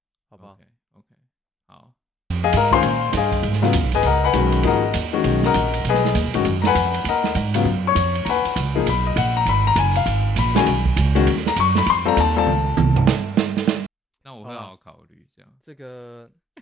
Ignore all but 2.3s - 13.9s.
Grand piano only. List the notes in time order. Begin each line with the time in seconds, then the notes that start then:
2.44 G#4 D#5 F5 G#5
2.57 A#4 D#5 F5 A#5
2.72 D#3 G#3 C#4 F4 C5 F5 G#5 C6
3.17 G#4 D#5 F5 G#5
3.62 C#3 F#3 B3 F4
3.95 G#4 B4 D#5 G#5
4.06 A#4 D#5 F#5 A#5
4.24 B4 F#5 G#5 B5
4.33 D#3 G#3 C#4 F#4
4.64 F3 A#3 D#4 G#4 A#4 D#5 F#5 A#5
5.13 D#3 G#3 C#4 F#4
5.46 A#4 D#5 F#5 A#5
5.89 G#4 B4 D#5 G#5
6.34 D#3 G#3 C#4 F#4
6.67 B4 F#5 G#5 B5
7.09 A#4 D#5 F#5 A#5
7.55 C#3 F#3 B3 F4
7.87 C#5 C#6
8.25 A#5
8.29 B4 F#5 G#5 B5
8.75 F3 A#3 D#4 G#4
8.89 B5
9.07 D#5
9.18 F#5
9.37 A#5
9.49 B5
9.67 A#5
9.79 G#5
9.96 F5
10.39 B5
10.55 D#3 G#3 C#4 F#4 G#5
11.15 D#3 G#3 C#4 F#4
11.47 A#5
11.60 C#6
11.78 B5
11.90 C6
12.05 G3 C4 F4 A4 A#5
12.20 A5
12.36 G3 C4 F4 A4 A5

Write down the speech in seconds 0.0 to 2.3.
好不好？OK OK，好。